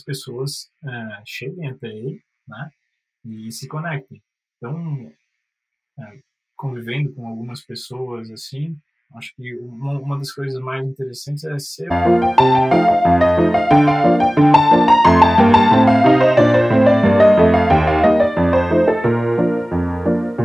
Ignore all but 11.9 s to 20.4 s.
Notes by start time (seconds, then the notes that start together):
11.90 F5
12.05 F3 A#3 F4
12.22 G5
12.38 C3 A5
12.55 G5
12.71 F3 A3 D#4 F5
12.88 F5
13.05 F2
13.21 D#5
13.37 F3 A3 D#4
13.54 F5
13.71 D3 G5
13.87 F5
14.04 F3 A#3 D4
14.20 G5
14.37 D3
14.54 A5
14.71 F3 A#3 D4
14.88 A#5
15.05 F2 A3 C6
15.22 A5
15.38 G2 A#3 G5
15.54 A5
15.71 A2 C4
15.87 F5
16.04 C3 D#4
16.21 C5
16.37 A#2 D4 D5
16.54 C5
16.70 A2 C4
16.86 D5
17.03 G2 A#3
17.20 D#5
17.37 F2 A3
17.54 F5
17.70 D#2 G5
17.87 F5
18.04 G3 A#3 D#4 D#5
18.20 D5
18.37 F2
18.53 C5
18.70 F3 A3 D#4
18.88 A4
19.04 A#2 A#4
19.38 F3 A#3 D4
19.71 F2
20.05 F3 A#3 D4
20.38 A#2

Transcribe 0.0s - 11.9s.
pessoas é, cheguem até ele, né? E se conectem. Então, é, convivendo com algumas pessoas assim, acho que uma, uma, das coisas mais interessantes é ser